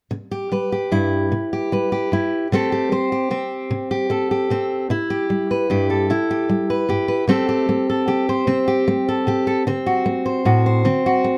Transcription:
steel-string acoustic guitar
0.11 C3
0.31 G4
0.52 G3 B4
0.72 G4
0.91 G2 E4
1.32 C3
1.53 G4
1.72 G3 B4
1.92 G4
2.12 G2 E4
2.52 C3 A3 C4 G4 A4
2.72 G4
2.92 A3 C5
3.12 G4
3.31 C3 C4
3.71 C3
3.91 G4
4.10 A3 A4
4.31 G4
4.50 C3 C4
4.90 C3 E4
5.10 G4
5.30 G3
5.51 B4
5.70 G2 G4
5.90 A4
6.10 C3 E4
6.31 G4
6.49 G3
6.70 B4
6.89 G2 G4
7.08 B4
7.28 C3 A3 C4 G4 A4
7.49 G4
7.69 A3
7.90 A4
8.07 C3 G4
8.29 C5
8.47 C3 C4
8.68 G4
8.88 A3
9.09 A4
9.27 C3 G4
9.47 A4
9.67 D3 C4
9.86 F#4
10.06 A3
10.26 C5
10.45 A2 F#4
10.66 C5
10.85 D3 C4
11.06 F#4
11.24 A3

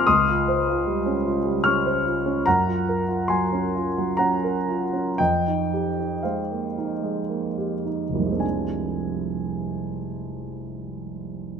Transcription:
grand piano
0.07 C#2 C6 D#6
0.29 F4
0.48 C5
0.69 F4
0.87 G3
1.06 C#4
1.26 F4
1.45 G3
1.64 C#4 C#6 F6
1.86 C5
2.06 F4
2.26 C#4
2.46 F#2 F#5 A#5
2.67 F4
2.89 A#4
3.08 F4
3.28 F#3 G#5 C6
3.53 C#4
3.75 F4
3.98 F#3
4.17 C#4 F#5 A#5
4.44 A#4
4.69 F4
4.94 C#4
5.18 F2 D#5 G5
5.48 D#4
5.73 G4
6.00 D#4
6.23 G#3 C5 F5
6.51 A#3
6.78 D#4
7.03 G#3
7.29 A#3
7.58 G4
7.85 D#4
8.10 F1
8.14 C2 A#3
8.20 F3
8.26 G#3
8.31 C4
8.36 D4 G#5

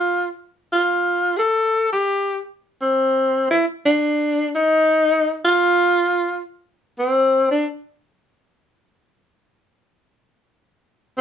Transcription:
tenor saxophone
Already playing: F4
0.72 F4
1.37 G#4 A4
1.93 G4
2.82 C4
3.51 E4
3.85 D4
4.55 D#4
5.45 F4
6.99 C4
7.51 D4
11.18 C4

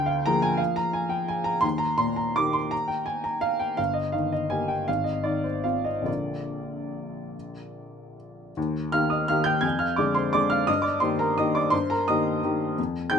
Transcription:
upright piano
Already playing: D2 D3 F5 G5
0.06 F5
0.26 F3 A#3 G#4 A#5
0.42 G#5
0.57 F5
0.76 A#5
0.93 G#5
1.09 G5
1.28 G#5
1.44 A#5
1.61 D#2 C6
1.78 A#5
1.98 A#2 C6
2.16 A#5
2.36 D#3 A#3 G4 D6
2.53 C6
2.71 A#5
2.88 G5
3.06 G#5
3.24 A#5
3.41 F5
3.59 G5
3.77 G1 F5
3.94 D#5
4.12 D#3 F5
4.32 D#5
4.50 A#3 G4 G#5
4.68 G5
4.88 G#1 F5
5.04 D#5
5.24 D#3 D5
5.44 C5
5.64 C4 F4 F5
5.84 D#5
6.02 A#1 D3 A#3 F4 D5
8.57 D#2
8.92 D#3 A#3 G4 F5 F6
9.10 D#5 D#6
9.28 D#3 A#3 G4 F5 F6
9.44 G5 G6
9.61 F2 G#5 G#6
9.79 F5 F6
9.96 D3 G#3 G#4 D5 D6
10.15 C5 C6
10.33 D3 G#3 G#4 D5 D6
10.50 F5 F6
10.67 G2 D#5 D#6
10.82 D5 D6
11.00 D#3 A#3 G4 C5 C6
11.19 A#4 A#5
11.38 D#3 A#3 G4 D#5 D#6
11.55 D5 D6
11.70 G2 C5 C6
11.90 A#4 A#5
12.08 D#3 A#3 G4 D#5 D#6
12.44 D#3 A#3 G4
12.78 F2
13.10 D#3 C4 G#4 G5 G6

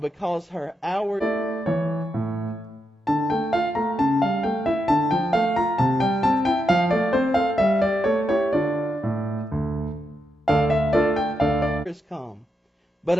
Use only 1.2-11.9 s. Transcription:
grand piano
1.20 A3 E4 D5
1.66 E3 C#5
2.14 A2
3.07 D3 A5
3.30 A3 G5
3.53 F4 F5
3.75 A3 A#5
3.99 C#3 A5
4.22 G3 F5
4.43 A3 G5
4.66 E4 E5
4.88 D3 A5
5.11 F3 G5
5.33 A3 F5
5.56 F4 A#5
5.78 C3 A5
6.00 G3 G5
6.23 C4 A5
6.45 E4 G5
6.69 F3 F5
6.91 A3 D5
7.13 C4 C5
7.34 A4 F5
7.58 G3 E5
7.82 G4 D5
8.04 A3 C#5
8.29 E4 G4 C#5
8.53 D3 D4 F4 D5
9.03 A2
9.52 D2
10.48 D2 D3 A4 D5 F5
10.70 E5
10.93 A3 D4 F4 A4 D5
11.16 G5
11.40 D2 D3 A4 D5 F5
11.62 D5

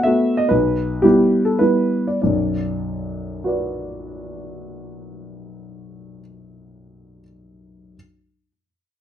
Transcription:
grand piano
0.03 A3 B3 F#4 E5
0.37 D#5
0.49 B1 B4
1.02 G3 B3 E4 G4
1.45 A4
1.59 G3 B3 E4 B4
2.07 D5
2.22 B1 F#2 D5
3.44 F#4 B4 D5

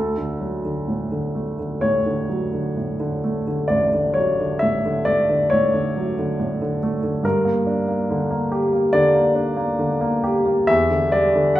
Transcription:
grand piano
Already playing: D2 A4
0.18 D3
0.40 F#3
0.65 D3
0.88 A2
1.12 D3
1.35 A3
1.59 D3
1.81 A2 C#5
2.06 D3
2.30 F#3
2.53 D3
2.77 A2
3.00 D3
3.24 A3
3.47 D3
3.68 A1 D5
3.93 D3
4.14 F#3 C#5
4.40 D3
4.59 A2 E5
4.85 D3
5.05 A3 D5
5.29 D3
5.50 A2 C#5
5.74 D3
5.97 F#3
6.19 D3
6.40 A2
6.62 D3
6.83 A3
7.03 D3
7.23 G2 A#4
7.45 A#3
7.67 D4
7.88 A#3
8.10 D3
8.31 A#3
8.52 G4
8.73 A#3
8.93 D3 D5
9.14 A#3
9.35 D4
9.57 A#3
9.79 D3
10.01 A#3
10.24 G4
10.46 A#3
10.67 E2 E5
10.91 D3
11.12 G3 D5
11.35 D3
11.56 F#5

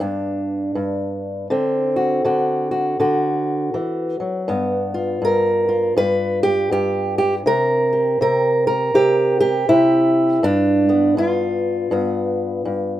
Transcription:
steel-string acoustic guitar
Already playing: B3 G4
0.00 G2 D4
0.75 G2
1.50 D3 C4
1.96 F#4
2.25 D3 F#4
2.71 F#4
3.00 D3 F#4
3.74 E3
4.20 F#3
4.48 G2 B3
4.94 F4
5.22 G2 A#4
5.69 F4
5.97 G2 B4
6.43 G4
6.71 G2 G4
7.18 G4
7.46 C3 A#4
7.93 G4
8.21 C3 A#4
8.67 A#4
8.94 C3 G4
9.40 G4
9.69 C3 E4
10.43 G2 D4
10.89 B3
11.17 G2 F4
11.91 G2 B3
12.65 G2

